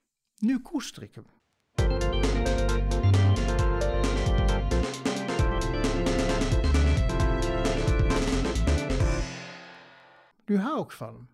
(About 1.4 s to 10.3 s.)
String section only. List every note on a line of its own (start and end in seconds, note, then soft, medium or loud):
1.78 5.36 C3 medium
1.78 5.36 A#3 medium
1.78 5.36 F4 medium
5.39 8.96 C3 medium
5.39 8.96 F3 medium
5.39 8.96 E5 medium
9.00 9.21 C3 medium
9.00 9.21 F3 medium
9.00 9.21 E4 medium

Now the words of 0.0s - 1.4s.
nu koester ik hem.